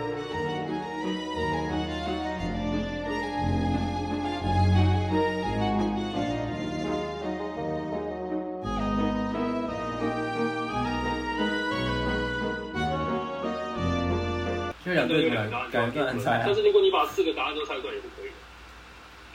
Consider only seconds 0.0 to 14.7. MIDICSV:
0, 0, Header, 1, 9, 480
1, 0, Start_track
1, 0, Key_signature, -6, "minor"
1, 0, Tempo, 351700
1, 445, Time_signature, 3, 2, 24, 8
1, 1412, Tempo, 339367
1, 8132, Tempo, 354610
1, 11986, Key_signature, 5, "minor"
1, 12932, Tempo, 340909
1, 20512, End_track
2, 0, Start_track
2, 0, Title_t, "Violin section"
2, 0, Program_c, 0, 48
2, 0, Note_on_c, 0, 82, 66
2, 163, Note_off_c, 0, 82, 0
2, 210, Note_on_c, 0, 78, 59
2, 439, Note_off_c, 0, 78, 0
2, 440, Note_on_c, 0, 82, 69
2, 668, Note_on_c, 0, 78, 55
2, 674, Note_off_c, 0, 82, 0
2, 767, Note_off_c, 0, 78, 0
2, 912, Note_on_c, 0, 80, 59
2, 1142, Note_on_c, 0, 82, 60
2, 1159, Note_off_c, 0, 80, 0
2, 1387, Note_on_c, 0, 83, 64
2, 1399, Note_off_c, 0, 82, 0
2, 1875, Note_off_c, 0, 83, 0
2, 1876, Note_on_c, 0, 82, 74
2, 2115, Note_off_c, 0, 82, 0
2, 2120, Note_on_c, 0, 80, 62
2, 2366, Note_off_c, 0, 80, 0
2, 2372, Note_on_c, 0, 78, 70
2, 2619, Note_off_c, 0, 78, 0
2, 2628, Note_on_c, 0, 77, 62
2, 2862, Note_off_c, 0, 77, 0
2, 2866, Note_on_c, 0, 78, 68
2, 3101, Note_off_c, 0, 78, 0
2, 3114, Note_on_c, 0, 75, 62
2, 3331, Note_on_c, 0, 77, 77
2, 3333, Note_off_c, 0, 75, 0
2, 3422, Note_off_c, 0, 77, 0
2, 3560, Note_on_c, 0, 74, 60
2, 4282, Note_on_c, 0, 82, 88
2, 4287, Note_off_c, 0, 74, 0
2, 4525, Note_off_c, 0, 82, 0
2, 4525, Note_on_c, 0, 80, 71
2, 5969, Note_off_c, 0, 80, 0
2, 5980, Note_on_c, 0, 77, 72
2, 6204, Note_on_c, 0, 80, 85
2, 6205, Note_off_c, 0, 77, 0
2, 6670, Note_off_c, 0, 80, 0
2, 6685, Note_on_c, 0, 78, 69
2, 6934, Note_off_c, 0, 78, 0
2, 6936, Note_on_c, 0, 80, 75
2, 7172, Note_on_c, 0, 82, 67
2, 7181, Note_off_c, 0, 80, 0
2, 7637, Note_off_c, 0, 82, 0
2, 7641, Note_on_c, 0, 80, 75
2, 7879, Note_off_c, 0, 80, 0
2, 7886, Note_on_c, 0, 78, 65
2, 7985, Note_off_c, 0, 78, 0
2, 8138, Note_on_c, 0, 80, 70
2, 8235, Note_off_c, 0, 80, 0
2, 8379, Note_on_c, 0, 78, 63
2, 8617, Note_off_c, 0, 78, 0
2, 8622, Note_on_c, 0, 77, 64
2, 8857, Note_on_c, 0, 75, 55
2, 8860, Note_off_c, 0, 77, 0
2, 9081, Note_on_c, 0, 77, 72
2, 9087, Note_off_c, 0, 75, 0
2, 10047, Note_off_c, 0, 77, 0
2, 10079, Note_on_c, 0, 75, 49
2, 11522, Note_off_c, 0, 75, 0
2, 11975, Note_on_c, 0, 80, 71
2, 12191, Note_off_c, 0, 80, 0
2, 12206, Note_on_c, 0, 75, 56
2, 12928, Note_on_c, 0, 76, 65
2, 12929, Note_off_c, 0, 75, 0
2, 13399, Note_off_c, 0, 76, 0
2, 13402, Note_on_c, 0, 75, 67
2, 13869, Note_off_c, 0, 75, 0
2, 13878, Note_on_c, 0, 79, 72
2, 14849, Note_off_c, 0, 79, 0
2, 14862, Note_on_c, 0, 80, 79
2, 15072, Note_on_c, 0, 82, 68
2, 15086, Note_off_c, 0, 80, 0
2, 15810, Note_on_c, 0, 83, 72
2, 15820, Note_off_c, 0, 82, 0
2, 16280, Note_off_c, 0, 83, 0
2, 16285, Note_on_c, 0, 85, 78
2, 16520, Note_on_c, 0, 83, 64
2, 16524, Note_off_c, 0, 85, 0
2, 17514, Note_off_c, 0, 83, 0
2, 17738, Note_on_c, 0, 78, 84
2, 17957, Note_off_c, 0, 78, 0
2, 17965, Note_on_c, 0, 73, 64
2, 18692, Note_off_c, 0, 73, 0
2, 18716, Note_on_c, 0, 75, 66
2, 19169, Note_on_c, 0, 74, 72
2, 19182, Note_off_c, 0, 75, 0
2, 19622, Note_off_c, 0, 74, 0
2, 19638, Note_on_c, 0, 74, 67
2, 20512, Note_off_c, 0, 74, 0
2, 20512, End_track
3, 0, Start_track
3, 0, Title_t, "Cor anglais"
3, 0, Program_c, 1, 69
3, 12002, Note_on_c, 1, 68, 59
3, 12205, Note_off_c, 1, 68, 0
3, 12217, Note_on_c, 1, 63, 66
3, 12920, Note_off_c, 1, 63, 0
3, 12934, Note_on_c, 1, 64, 58
3, 13392, Note_off_c, 1, 64, 0
3, 13421, Note_on_c, 1, 63, 55
3, 13870, Note_off_c, 1, 63, 0
3, 13879, Note_on_c, 1, 67, 62
3, 14842, Note_on_c, 1, 68, 66
3, 14863, Note_off_c, 1, 67, 0
3, 15080, Note_on_c, 1, 70, 70
3, 15102, Note_off_c, 1, 68, 0
3, 15825, Note_on_c, 1, 71, 64
3, 15846, Note_off_c, 1, 70, 0
3, 16281, Note_on_c, 1, 73, 72
3, 16302, Note_off_c, 1, 71, 0
3, 16530, Note_on_c, 1, 71, 68
3, 16551, Note_off_c, 1, 73, 0
3, 17519, Note_off_c, 1, 71, 0
3, 17742, Note_on_c, 1, 66, 62
3, 17847, Note_off_c, 1, 66, 0
3, 17977, Note_on_c, 1, 61, 72
3, 18702, Note_on_c, 1, 63, 55
3, 18723, Note_off_c, 1, 61, 0
3, 19175, Note_on_c, 1, 62, 65
3, 19196, Note_off_c, 1, 63, 0
3, 19649, Note_off_c, 1, 62, 0
3, 19664, Note_on_c, 1, 62, 66
3, 20512, Note_off_c, 1, 62, 0
3, 20512, End_track
4, 0, Start_track
4, 0, Title_t, "Violin section"
4, 0, Program_c, 2, 48
4, 0, Note_on_c, 2, 70, 65
4, 212, Note_off_c, 2, 70, 0
4, 212, Note_on_c, 2, 66, 51
4, 440, Note_off_c, 2, 66, 0
4, 446, Note_on_c, 2, 70, 59
4, 669, Note_on_c, 2, 66, 53
4, 677, Note_off_c, 2, 70, 0
4, 912, Note_on_c, 2, 68, 54
4, 916, Note_off_c, 2, 66, 0
4, 1160, Note_off_c, 2, 68, 0
4, 1167, Note_on_c, 2, 70, 56
4, 1404, Note_on_c, 2, 71, 50
4, 1407, Note_off_c, 2, 70, 0
4, 1875, Note_on_c, 2, 70, 59
4, 1883, Note_off_c, 2, 71, 0
4, 2107, Note_on_c, 2, 68, 51
4, 2114, Note_off_c, 2, 70, 0
4, 2355, Note_on_c, 2, 66, 58
4, 2360, Note_off_c, 2, 68, 0
4, 2600, Note_on_c, 2, 65, 62
4, 2611, Note_off_c, 2, 66, 0
4, 2848, Note_off_c, 2, 65, 0
4, 2852, Note_on_c, 2, 66, 52
4, 3086, Note_on_c, 2, 63, 52
4, 3094, Note_off_c, 2, 66, 0
4, 3307, Note_on_c, 2, 65, 52
4, 3320, Note_off_c, 2, 63, 0
4, 3533, Note_on_c, 2, 62, 60
4, 3546, Note_off_c, 2, 65, 0
4, 4273, Note_off_c, 2, 62, 0
4, 4288, Note_on_c, 2, 70, 70
4, 4527, Note_on_c, 2, 68, 61
4, 4533, Note_off_c, 2, 70, 0
4, 5941, Note_off_c, 2, 68, 0
4, 5971, Note_on_c, 2, 65, 65
4, 6201, Note_off_c, 2, 65, 0
4, 6204, Note_on_c, 2, 68, 77
4, 6669, Note_on_c, 2, 66, 61
4, 6670, Note_off_c, 2, 68, 0
4, 6922, Note_on_c, 2, 68, 70
4, 6926, Note_off_c, 2, 66, 0
4, 7174, Note_off_c, 2, 68, 0
4, 7178, Note_on_c, 2, 70, 68
4, 7640, Note_off_c, 2, 70, 0
4, 7646, Note_on_c, 2, 68, 68
4, 7868, Note_on_c, 2, 66, 60
4, 7876, Note_off_c, 2, 68, 0
4, 8119, Note_off_c, 2, 66, 0
4, 8123, Note_on_c, 2, 68, 58
4, 8366, Note_on_c, 2, 66, 59
4, 8373, Note_off_c, 2, 68, 0
4, 8607, Note_on_c, 2, 65, 55
4, 8616, Note_off_c, 2, 66, 0
4, 8842, Note_on_c, 2, 63, 50
4, 8853, Note_off_c, 2, 65, 0
4, 9076, Note_on_c, 2, 65, 53
4, 9080, Note_off_c, 2, 63, 0
4, 10063, Note_on_c, 2, 63, 37
4, 10064, Note_off_c, 2, 65, 0
4, 11485, Note_off_c, 2, 63, 0
4, 12458, Note_on_c, 2, 59, 42
4, 12460, Note_on_c, 2, 63, 41
4, 12567, Note_off_c, 2, 59, 0
4, 12568, Note_off_c, 2, 63, 0
4, 12943, Note_on_c, 2, 63, 41
4, 12944, Note_on_c, 2, 59, 41
4, 13056, Note_off_c, 2, 63, 0
4, 13057, Note_off_c, 2, 59, 0
4, 13881, Note_on_c, 2, 63, 41
4, 13884, Note_on_c, 2, 61, 44
4, 13994, Note_off_c, 2, 63, 0
4, 13997, Note_off_c, 2, 61, 0
4, 14390, Note_on_c, 2, 61, 42
4, 14390, Note_on_c, 2, 63, 37
4, 14502, Note_off_c, 2, 61, 0
4, 14502, Note_off_c, 2, 63, 0
4, 15339, Note_on_c, 2, 59, 44
4, 15341, Note_on_c, 2, 63, 44
4, 15451, Note_off_c, 2, 59, 0
4, 15454, Note_off_c, 2, 63, 0
4, 15835, Note_on_c, 2, 59, 37
4, 15835, Note_on_c, 2, 63, 42
4, 15948, Note_off_c, 2, 59, 0
4, 15948, Note_off_c, 2, 63, 0
4, 16779, Note_on_c, 2, 63, 44
4, 16783, Note_on_c, 2, 59, 42
4, 16892, Note_off_c, 2, 63, 0
4, 16895, Note_off_c, 2, 59, 0
4, 17269, Note_on_c, 2, 59, 40
4, 17274, Note_on_c, 2, 63, 41
4, 17381, Note_off_c, 2, 59, 0
4, 17387, Note_off_c, 2, 63, 0
4, 18208, Note_on_c, 2, 58, 43
4, 18209, Note_on_c, 2, 63, 42
4, 18321, Note_off_c, 2, 58, 0
4, 18321, Note_off_c, 2, 63, 0
4, 18706, Note_on_c, 2, 63, 42
4, 18707, Note_on_c, 2, 58, 43
4, 18819, Note_off_c, 2, 63, 0
4, 18820, Note_off_c, 2, 58, 0
4, 19649, Note_on_c, 2, 58, 50
4, 19761, Note_off_c, 2, 58, 0
4, 20142, Note_on_c, 2, 58, 47
4, 20144, Note_off_c, 2, 58, 0
4, 20144, Note_on_c, 2, 58, 48
4, 20256, Note_off_c, 2, 58, 0
4, 20512, End_track
5, 0, Start_track
5, 0, Title_t, "French horn section"
5, 0, Program_c, 3, 60
5, 0, Note_on_c, 3, 53, 49
5, 0, Note_on_c, 3, 62, 49
5, 194, Note_off_c, 3, 53, 0
5, 218, Note_off_c, 3, 62, 0
5, 456, Note_on_c, 3, 63, 47
5, 457, Note_on_c, 3, 54, 52
5, 3275, Note_off_c, 3, 54, 0
5, 3275, Note_off_c, 3, 63, 0
5, 3340, Note_on_c, 3, 53, 54
5, 3340, Note_on_c, 3, 62, 53
5, 6154, Note_off_c, 3, 62, 0
5, 6203, Note_on_c, 3, 63, 62
5, 6209, Note_on_c, 3, 54, 58
5, 6211, Note_off_c, 3, 53, 0
5, 6646, Note_off_c, 3, 63, 0
5, 6649, Note_off_c, 3, 54, 0
5, 6682, Note_on_c, 3, 63, 52
5, 6688, Note_on_c, 3, 54, 51
5, 7170, Note_off_c, 3, 63, 0
5, 7173, Note_off_c, 3, 54, 0
5, 7195, Note_on_c, 3, 63, 56
5, 7200, Note_on_c, 3, 54, 50
5, 7639, Note_off_c, 3, 63, 0
5, 7651, Note_off_c, 3, 54, 0
5, 7656, Note_on_c, 3, 63, 56
5, 7659, Note_on_c, 3, 53, 56
5, 8595, Note_off_c, 3, 53, 0
5, 8605, Note_off_c, 3, 63, 0
5, 8611, Note_on_c, 3, 53, 46
5, 8617, Note_on_c, 3, 62, 49
5, 9074, Note_off_c, 3, 53, 0
5, 9077, Note_off_c, 3, 62, 0
5, 9095, Note_on_c, 3, 63, 45
5, 9099, Note_on_c, 3, 54, 44
5, 9856, Note_off_c, 3, 54, 0
5, 9856, Note_off_c, 3, 63, 0
5, 10086, Note_on_c, 3, 63, 45
5, 10091, Note_on_c, 3, 54, 46
5, 11731, Note_off_c, 3, 63, 0
5, 11734, Note_off_c, 3, 54, 0
5, 11993, Note_on_c, 3, 59, 51
5, 11994, Note_on_c, 3, 56, 50
5, 13349, Note_off_c, 3, 56, 0
5, 13349, Note_off_c, 3, 59, 0
5, 13428, Note_on_c, 3, 58, 54
5, 13432, Note_on_c, 3, 63, 51
5, 14842, Note_off_c, 3, 63, 0
5, 14859, Note_on_c, 3, 63, 54
5, 14860, Note_on_c, 3, 56, 52
5, 14863, Note_off_c, 3, 58, 0
5, 17696, Note_off_c, 3, 63, 0
5, 17697, Note_off_c, 3, 56, 0
5, 17737, Note_on_c, 3, 66, 52
5, 17740, Note_on_c, 3, 58, 50
5, 19146, Note_off_c, 3, 66, 0
5, 19170, Note_on_c, 3, 65, 57
5, 20512, Note_off_c, 3, 58, 0
5, 20512, Note_off_c, 3, 65, 0
5, 20512, End_track
6, 0, Start_track
6, 0, Title_t, "Bassoon"
6, 0, Program_c, 4, 70
6, 9554, Note_on_c, 4, 56, 52
6, 10067, Note_on_c, 4, 54, 45
6, 10088, Note_off_c, 4, 56, 0
6, 10303, Note_off_c, 4, 54, 0
6, 10311, Note_on_c, 4, 56, 48
6, 10415, Note_off_c, 4, 56, 0
6, 10546, Note_on_c, 4, 58, 53
6, 11025, Note_on_c, 4, 56, 52
6, 11045, Note_off_c, 4, 58, 0
6, 11265, Note_off_c, 4, 56, 0
6, 11273, Note_on_c, 4, 54, 40
6, 11973, Note_off_c, 4, 54, 0
6, 20512, End_track
7, 0, Start_track
7, 0, Title_t, "Viola section"
7, 0, Program_c, 5, 48
7, 0, Note_on_c, 5, 50, 46
7, 442, Note_off_c, 5, 50, 0
7, 922, Note_on_c, 5, 63, 37
7, 923, Note_on_c, 5, 54, 35
7, 1031, Note_off_c, 5, 63, 0
7, 1032, Note_off_c, 5, 54, 0
7, 1411, Note_on_c, 5, 54, 37
7, 1412, Note_on_c, 5, 63, 37
7, 1524, Note_off_c, 5, 54, 0
7, 1526, Note_off_c, 5, 63, 0
7, 2362, Note_on_c, 5, 54, 39
7, 2364, Note_on_c, 5, 63, 40
7, 2476, Note_off_c, 5, 54, 0
7, 2477, Note_off_c, 5, 63, 0
7, 2866, Note_on_c, 5, 63, 39
7, 2867, Note_on_c, 5, 54, 43
7, 2979, Note_off_c, 5, 63, 0
7, 2980, Note_off_c, 5, 54, 0
7, 3798, Note_on_c, 5, 62, 48
7, 3800, Note_on_c, 5, 56, 45
7, 3912, Note_off_c, 5, 62, 0
7, 3914, Note_off_c, 5, 56, 0
7, 4298, Note_on_c, 5, 56, 42
7, 4298, Note_on_c, 5, 62, 43
7, 4411, Note_off_c, 5, 56, 0
7, 4411, Note_off_c, 5, 62, 0
7, 5236, Note_on_c, 5, 56, 44
7, 5240, Note_on_c, 5, 62, 45
7, 5349, Note_off_c, 5, 56, 0
7, 5353, Note_off_c, 5, 62, 0
7, 5751, Note_on_c, 5, 56, 49
7, 5754, Note_on_c, 5, 62, 47
7, 5864, Note_off_c, 5, 56, 0
7, 5867, Note_off_c, 5, 62, 0
7, 6696, Note_on_c, 5, 54, 45
7, 6696, Note_on_c, 5, 63, 53
7, 6809, Note_off_c, 5, 54, 0
7, 6809, Note_off_c, 5, 63, 0
7, 7177, Note_on_c, 5, 63, 46
7, 7180, Note_on_c, 5, 54, 45
7, 7290, Note_off_c, 5, 63, 0
7, 7293, Note_off_c, 5, 54, 0
7, 8123, Note_on_c, 5, 53, 42
7, 8131, Note_on_c, 5, 63, 44
7, 8232, Note_off_c, 5, 53, 0
7, 8239, Note_off_c, 5, 63, 0
7, 8608, Note_on_c, 5, 62, 38
7, 8610, Note_on_c, 5, 53, 38
7, 8717, Note_off_c, 5, 62, 0
7, 8718, Note_off_c, 5, 53, 0
7, 9573, Note_on_c, 5, 54, 37
7, 9575, Note_on_c, 5, 63, 38
7, 9681, Note_off_c, 5, 54, 0
7, 9683, Note_off_c, 5, 63, 0
7, 10088, Note_on_c, 5, 63, 32
7, 10089, Note_on_c, 5, 54, 34
7, 10196, Note_off_c, 5, 63, 0
7, 10197, Note_off_c, 5, 54, 0
7, 11028, Note_on_c, 5, 54, 31
7, 11028, Note_on_c, 5, 63, 33
7, 11136, Note_off_c, 5, 54, 0
7, 11137, Note_off_c, 5, 63, 0
7, 11523, Note_on_c, 5, 54, 28
7, 11523, Note_on_c, 5, 63, 34
7, 11631, Note_off_c, 5, 54, 0
7, 11631, Note_off_c, 5, 63, 0
7, 12455, Note_on_c, 5, 51, 44
7, 12458, Note_on_c, 5, 59, 42
7, 12563, Note_off_c, 5, 51, 0
7, 12566, Note_off_c, 5, 59, 0
7, 12943, Note_on_c, 5, 59, 42
7, 12950, Note_on_c, 5, 51, 43
7, 13056, Note_off_c, 5, 59, 0
7, 13063, Note_off_c, 5, 51, 0
7, 13881, Note_on_c, 5, 58, 42
7, 13887, Note_on_c, 5, 51, 41
7, 13994, Note_off_c, 5, 58, 0
7, 13999, Note_off_c, 5, 51, 0
7, 14377, Note_on_c, 5, 51, 41
7, 14385, Note_on_c, 5, 58, 43
7, 14489, Note_off_c, 5, 51, 0
7, 14498, Note_off_c, 5, 58, 0
7, 15326, Note_on_c, 5, 56, 44
7, 15327, Note_on_c, 5, 51, 47
7, 15438, Note_off_c, 5, 56, 0
7, 15439, Note_off_c, 5, 51, 0
7, 15813, Note_on_c, 5, 51, 44
7, 15816, Note_on_c, 5, 56, 41
7, 15926, Note_off_c, 5, 51, 0
7, 15929, Note_off_c, 5, 56, 0
7, 16766, Note_on_c, 5, 56, 46
7, 16769, Note_on_c, 5, 51, 45
7, 16879, Note_off_c, 5, 56, 0
7, 16882, Note_off_c, 5, 51, 0
7, 17269, Note_on_c, 5, 56, 41
7, 17270, Note_on_c, 5, 51, 43
7, 17382, Note_off_c, 5, 56, 0
7, 17383, Note_off_c, 5, 51, 0
7, 18204, Note_on_c, 5, 54, 48
7, 18206, Note_on_c, 5, 58, 44
7, 18317, Note_off_c, 5, 54, 0
7, 18319, Note_off_c, 5, 58, 0
7, 18691, Note_on_c, 5, 54, 43
7, 18694, Note_on_c, 5, 58, 42
7, 18804, Note_off_c, 5, 54, 0
7, 18806, Note_off_c, 5, 58, 0
7, 19637, Note_on_c, 5, 53, 45
7, 19639, Note_on_c, 5, 56, 39
7, 19750, Note_off_c, 5, 53, 0
7, 19752, Note_off_c, 5, 56, 0
7, 20136, Note_on_c, 5, 53, 48
7, 20139, Note_on_c, 5, 56, 44
7, 20249, Note_off_c, 5, 53, 0
7, 20252, Note_off_c, 5, 56, 0
7, 20512, End_track
8, 0, Start_track
8, 0, Title_t, "Cello section"
8, 0, Program_c, 6, 48
8, 436, Note_on_c, 6, 39, 54
8, 833, Note_off_c, 6, 39, 0
8, 1880, Note_on_c, 6, 39, 54
8, 2279, Note_off_c, 6, 39, 0
8, 3316, Note_on_c, 6, 41, 59
8, 3712, Note_off_c, 6, 41, 0
8, 4763, Note_on_c, 6, 41, 67
8, 5159, Note_off_c, 6, 41, 0
8, 6200, Note_on_c, 6, 42, 69
8, 6595, Note_off_c, 6, 42, 0
8, 7650, Note_on_c, 6, 44, 65
8, 8047, Note_off_c, 6, 44, 0
8, 8613, Note_on_c, 6, 46, 47
8, 9009, Note_off_c, 6, 46, 0
8, 9086, Note_on_c, 6, 39, 51
8, 9481, Note_off_c, 6, 39, 0
8, 10542, Note_on_c, 6, 39, 49
8, 10934, Note_off_c, 6, 39, 0
8, 11992, Note_on_c, 6, 44, 55
8, 12374, Note_off_c, 6, 44, 0
8, 13404, Note_on_c, 6, 46, 64
8, 13797, Note_off_c, 6, 46, 0
8, 14844, Note_on_c, 6, 47, 54
8, 15237, Note_off_c, 6, 47, 0
8, 16291, Note_on_c, 6, 47, 60
8, 16691, Note_off_c, 6, 47, 0
8, 17734, Note_on_c, 6, 39, 63
8, 18131, Note_off_c, 6, 39, 0
8, 19179, Note_on_c, 6, 41, 70
8, 19569, Note_off_c, 6, 41, 0
8, 20512, End_track
9, 0, Start_track
9, 0, Title_t, "Double bass section"
9, 0, Program_c, 7, 48
9, 445, Note_on_c, 7, 39, 51
9, 837, Note_off_c, 7, 39, 0
9, 1890, Note_on_c, 7, 39, 50
9, 2285, Note_off_c, 7, 39, 0
9, 3327, Note_on_c, 7, 29, 64
9, 3718, Note_off_c, 7, 29, 0
9, 4770, Note_on_c, 7, 29, 68
9, 5163, Note_off_c, 7, 29, 0
9, 6208, Note_on_c, 7, 30, 65
9, 6599, Note_off_c, 7, 30, 0
9, 7646, Note_on_c, 7, 32, 63
9, 8045, Note_off_c, 7, 32, 0
9, 8621, Note_on_c, 7, 34, 41
9, 9013, Note_off_c, 7, 34, 0
9, 9090, Note_on_c, 7, 39, 54
9, 9482, Note_off_c, 7, 39, 0
9, 10545, Note_on_c, 7, 39, 49
9, 10936, Note_off_c, 7, 39, 0
9, 11999, Note_on_c, 7, 32, 52
9, 12378, Note_off_c, 7, 32, 0
9, 13415, Note_on_c, 7, 34, 53
9, 13802, Note_off_c, 7, 34, 0
9, 14851, Note_on_c, 7, 35, 52
9, 15241, Note_off_c, 7, 35, 0
9, 16296, Note_on_c, 7, 35, 64
9, 16693, Note_off_c, 7, 35, 0
9, 17743, Note_on_c, 7, 39, 62
9, 18136, Note_off_c, 7, 39, 0
9, 19174, Note_on_c, 7, 29, 54
9, 19567, Note_off_c, 7, 29, 0
9, 20512, End_track
0, 0, End_of_file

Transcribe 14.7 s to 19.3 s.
就两队感感觉很猜，但是如果你把四个答案都猜出来也是可以的，